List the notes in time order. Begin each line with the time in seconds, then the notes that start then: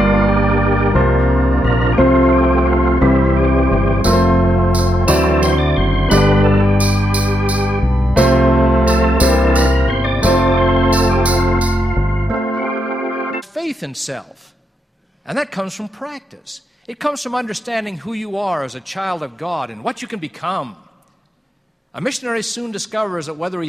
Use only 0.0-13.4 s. Already playing: G1 G2 G3 A#3 D4 F4 G4 A#4 D5 G5 A#5
0.28 G4
0.94 C2 C3 F3 A#3 D4 F4 C5 F5
1.64 A#1 A#4
1.92 G4
1.97 C2 C3 F3 A3 C4 F4 C5 A5 C6
2.32 G4
2.66 F4
3.01 C2 C3 E3 G3 C4 E4 B4 E5 G5
3.09 C5
3.36 G4
3.71 G1
4.04 F1 F3 A3 C4 F4 A#4 F5 A5, tambourine
4.13 C5
4.75 tambourine
5.07 D2 D3 E3 F#3 C4 E4 F#4 A4 D5 E5 F#5, tambourine
5.42 C5, tambourine
5.58 D5
5.77 F#1 C5
6.09 G1 G2 D3 G3 B3 D4 G4 B4 G5 B5, tambourine
6.13 D5
6.44 A4
6.60 G4
6.79 G4, tambourine
7.14 tambourine
7.49 tambourine
7.83 B1
8.16 C2 C3 F3 A3 C4 F4 A4 C5 F5 A5, tambourine
8.87 A4, tambourine
9.19 C2 C3 E3 A#3 D4 E4 G4 C5 E5 G5, tambourine
9.54 A#4, tambourine
9.88 G1 C5
10.04 D5
10.21 F1 F3 A3 C4 F4 A4 F5 A5, tambourine
10.26 C5
10.57 C5
10.92 A4, tambourine
11.09 G4
11.26 F3 A3 C4 F4, tambourine
11.61 tambourine
11.96 G1
12.28 A3 C4 F4
12.33 C5
12.57 F#4
12.64 C4 G4
13.33 C4 F4 A4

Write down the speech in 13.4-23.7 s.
faith in self, and that comes from practice. It comes from understanding who you are as a child of God and what you can become. A missionary soon discovers that whether he